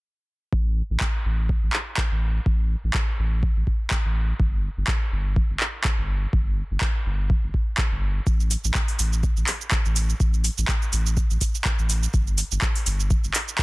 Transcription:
0.53 A1, kick
0.90 A1
1.00 kick, clap
1.25 A1
1.49 kick
1.63 A1
1.73 clap
1.97 kick, clap
2.11 A1
2.46 A1, kick
2.84 A1
2.94 kick, clap
3.19 A1
3.43 kick
3.56 A1
3.67 kick
3.91 kick, clap
4.05 A1
4.40 G1, kick
4.77 G1
4.87 kick, clap
5.12 G1
5.36 kick
5.50 G1
5.60 clap
5.84 kick, clap
5.98 G1
6.33 G1, kick
6.71 G1
6.81 kick, clap
7.06 G1
7.30 kick
7.43 G1
7.54 kick
7.78 kick, clap
7.92 G1
8.27 A1, kick, shaker
8.40 shaker
8.51 open hi-hat, shaker
8.64 A1, shaker
8.74 kick, clap, shaker
8.88 open hi-hat, shaker
8.99 A1, open hi-hat, shaker
9.13 shaker
9.23 kick, shaker
9.37 A1, shaker
9.47 clap, open hi-hat, shaker
9.61 shaker
9.71 kick, clap, shaker
9.85 A1, shaker
9.96 open hi-hat, shaker
10.10 shaker
10.20 A1, kick, shaker
10.34 shaker
10.44 open hi-hat, shaker
10.58 A1, shaker
10.68 kick, clap, shaker
10.82 shaker
10.93 A1, open hi-hat, shaker
11.06 shaker
11.17 kick, shaker
11.30 A1, shaker
11.41 kick, open hi-hat, shaker
11.55 shaker
11.65 kick, clap, shaker
11.79 A1, shaker
11.90 open hi-hat, shaker
12.03 shaker
12.14 G1, kick, shaker
12.27 shaker
12.38 open hi-hat, shaker
12.51 G1, shaker
12.62 kick, clap, shaker
12.76 open hi-hat, shaker
12.86 G1, open hi-hat, shaker
13.00 shaker
13.11 kick, shaker
13.24 G1, shaker
13.34 clap, open hi-hat, shaker
13.48 shaker
13.58 kick, clap, shaker

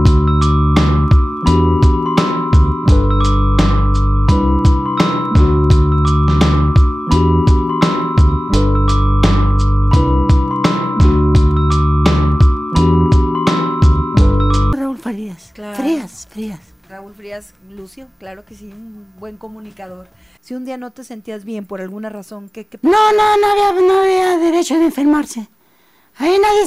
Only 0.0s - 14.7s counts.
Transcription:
Already playing: D2 A3 D4 F#4
0.05 kick, closed hi-hat
0.27 E6
0.41 D6, closed hi-hat, shaker
0.76 cross-stick, snare, closed hi-hat
1.11 kick, shaker
1.42 E3 B3 B5
1.47 E2 D4 F#4, closed hi-hat
1.51 G4
1.83 kick, closed hi-hat, shaker
2.06 C6
2.17 E6, cross-stick, snare, closed hi-hat
2.53 D2, kick, shaker
2.83 G2 G3
2.87 G1 D4 A4, kick, closed hi-hat
2.92 B4
3.10 E6
3.21 D6
3.25 closed hi-hat, shaker
3.59 cross-stick, snare, closed hi-hat
3.95 shaker
4.28 C2 C3 G3 D4 E4 B5, kick, closed hi-hat
4.32 B4
4.65 kick, closed hi-hat, shaker
4.86 C6
4.97 E6, cross-stick, snare, closed hi-hat
5.31 A3
5.35 D2 D4, kick, snare, shaker
5.40 F#4
5.70 kick, closed hi-hat
5.92 E6
6.05 D6, shaker
6.28 snare
6.41 cross-stick, snare, closed hi-hat
6.76 kick, shaker
7.07 E3 B3 B5
7.12 E2 D4 F#4, closed hi-hat
7.16 G4
7.47 kick, closed hi-hat, shaker
7.69 C6
7.81 E6, cross-stick, snare, closed hi-hat
8.18 D2, kick, shaker
8.48 G2 G3
8.52 G1 D4 A4, closed hi-hat
8.56 B4
8.75 E6
8.88 D6, closed hi-hat, shaker
9.23 cross-stick, snare, closed hi-hat
9.59 shaker
9.91 C2 C3 G3 D4 B5, kick, closed hi-hat
9.95 E4 B4
10.30 kick, closed hi-hat, shaker
10.51 C6
10.64 E6, cross-stick, snare, closed hi-hat
10.96 A3
11.00 D2 D4, kick, snare, shaker
11.04 F#4
11.35 kick, closed hi-hat
11.57 E6
11.70 D6, closed hi-hat, shaker
12.06 cross-stick, snare, closed hi-hat
12.41 kick, shaker
12.72 E3 B3 B5
12.76 E2 D4 F#4, closed hi-hat
12.81 G4
13.12 kick, closed hi-hat, shaker
13.35 C6
13.47 E6, cross-stick, snare, closed hi-hat
13.82 D2, kick, shaker
14.12 G2 G3
14.17 G1 D4 A4, kick, closed hi-hat
14.21 B4
14.40 E6
14.50 D6, closed hi-hat, shaker

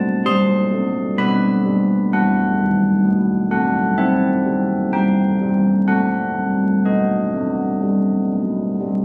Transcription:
Already playing: F#3 C5 A5
0.26 G3 C6
0.73 A3
1.17 B3 B4 B5
1.66 G3
2.12 E3 F#5
2.59 D#3
3.05 F#3
3.51 A3 F#5
3.98 C4 G4 E5
4.45 G3
4.93 E3 G5
5.41 G3
5.88 A3 F#4 F#5
6.37 F#3
6.85 B3 F#4 D#5
7.35 A3
7.82 G3
8.32 F#3
8.80 G3

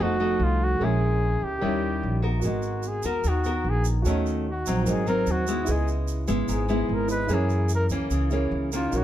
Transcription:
Already playing: F#4
0.00 F1 F3 A3 D#4 F#4 A4 C5 D#5
0.20 A3 D#4 F#4
0.40 C2 F4
0.64 F#4
0.78 A#1 A#2 G#3 C#4 G#4 A#4 C#5
0.82 E4 G#4 E5
1.41 C#2 G4
1.59 D#3 G3 C#4 E4 G4 A#4 C#5
1.63 D#2 E5
2.03 A#1
2.22 B3 F#4 A#4
2.40 F#4 A#4, shaker
2.44 G#1 G#3 F#4 D#5
2.62 shaker
2.83 shaker
2.88 G#4
3.03 D#2 B3 F#4 A#4, shaker
3.24 D#2 D#3, shaker
3.28 F#4
3.44 B3 F#4 A#4, shaker
3.64 A#1
3.70 G#4
3.84 shaker
4.02 D#2 D#3 F#4 A4, shaker
4.06 A3 C#4 F#4 C#5 D#5
4.26 shaker
4.51 F#4
4.66 A#1 F#3 C4 D#4, shaker
4.83 G#1 G#2 F#4 A#4, shaker
4.87 C5 D#5
4.92 G#4
5.07 F#3 C4 D#4 A#4, shaker
5.27 D#2, shaker
5.31 F#4
5.47 G#3 B3 E4, shaker
5.65 C#2 C#3 E4 G#4 B4, shaker
5.70 G#4 D#5
5.88 shaker
6.08 shaker
6.28 G#1 G#3 B3 E4, shaker
6.48 G#1 G#2, shaker
6.53 G#4
6.69 G#3 B3 E4, shaker
6.89 G#1
6.94 A#4
7.08 E4 G#4 B4 D#5, shaker
7.27 F#2 E3 A#3 C#4 E4 G#4, shaker
7.31 G#4 A#4 C#5
7.49 shaker
7.69 shaker
7.75 A#4
7.89 C#2 E3 A#3 C#4, shaker
8.10 C#2 C#3, shaker
8.30 E3 A#3 C#4 E4 G#4 A#4 C#5, shaker
8.51 C#2
8.72 D#3 A#3 C#4 F4, shaker
8.89 B1 B2 D#4 F#4, shaker
8.94 F#4 A#4 C#5

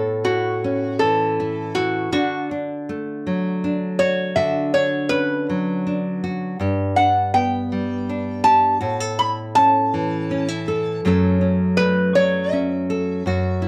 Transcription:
Already playing: A2 A4
0.25 E4 F#4
0.64 C#4
0.99 E3 A4
1.40 E4
1.75 E4 F#4
2.12 D3 D4 F#4
2.51 D4
2.89 A3
3.27 F#3
3.64 D4
3.99 F#4 C#5
4.36 D3 F#4 E5
4.74 D4 C#5
5.09 C#4 B4
5.50 F#3
5.87 D4
6.24 F#4
6.60 G2 G4
6.96 D4 F#5
7.34 B3 G5
7.72 G3
8.09 D4
8.44 G4 A5
8.81 A2 F#4
9.00 A4
9.19 E4 B5
9.55 C#4 A5
9.94 E3
10.31 C#4
10.48 E4
10.68 A4
11.05 F#2 F#3 A3 C#4 A4
11.41 C#4
11.77 A3 B4
12.15 F#3 C#5
12.52 C#4 E5
12.90 A4
13.26 F#2 F#4
13.62 E4

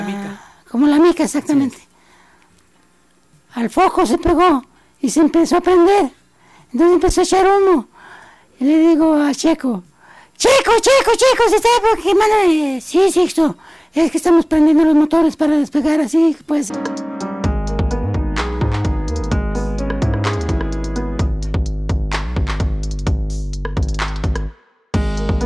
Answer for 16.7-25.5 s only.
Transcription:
Already playing: G#2 G3 A#3 C#4 D#4
16.74 C#4, closed hi-hat
16.86 cross-stick, closed hi-hat
16.97 closed hi-hat
17.21 G3, closed hi-hat
17.44 G#1 G#3, kick, closed hi-hat
17.68 A#3, closed hi-hat
17.79 G#1, kick
17.91 B3, closed hi-hat
18.03 G#2
18.14 G#1 D#4, kick, closed hi-hat
18.38 B1 G#4, clap, closed hi-hat
18.61 G#2 D#4, kick
18.73 clap
18.85 G#1, kick, closed hi-hat
19.08 D#2 A#3, closed hi-hat
19.16 G#1, closed hi-hat
19.24 closed hi-hat
19.32 G#1 G#3, kick, closed hi-hat
19.55 B3, open hi-hat
19.79 C#4, closed hi-hat
19.90 cross-stick
20.02 G#2 E4, kick, closed hi-hat
20.14 cross-stick
20.25 G#4, clap, closed hi-hat
20.33 D#2, closed hi-hat
20.41 closed hi-hat
20.49 G#1 E4, kick, closed hi-hat
20.61 cross-stick
20.72 closed hi-hat
20.84 closed hi-hat
20.96 B3, closed hi-hat
21.19 G#1, kick, closed hi-hat
21.43 closed hi-hat
21.54 G#1, kick
21.66 closed hi-hat
21.89 G#1, kick, closed hi-hat
22.13 clap, closed hi-hat
22.25 B1
22.36 G#1, kick
22.48 clap
22.60 G#1, kick, closed hi-hat
22.83 closed hi-hat
22.91 G1, closed hi-hat
22.99 closed hi-hat
23.07 G#1, kick, closed hi-hat
23.30 open hi-hat
23.42 G1
23.53 closed hi-hat
23.65 cross-stick
23.77 G#1, kick, closed hi-hat
23.83 closed hi-hat
23.89 closed hi-hat
23.95 closed hi-hat
24.00 clap, closed hi-hat
24.08 closed hi-hat
24.16 closed hi-hat
24.24 G#1, kick, closed hi-hat
24.36 cross-stick, closed hi-hat
24.94 G#1 G#3, kick, closed hi-hat, crash
25.18 A#3, closed hi-hat
25.29 G#1, kick
25.41 B3, closed hi-hat

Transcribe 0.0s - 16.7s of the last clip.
mica. Como la mica, exactamente al foco se pegó y se empezó a prender. Entonces empezó a echar humo. Y le digo a Checo, Checo, Checo, Checo, se está quemando. Sí, Sixto, es que estamos prendiendo los motores para despegar así, pues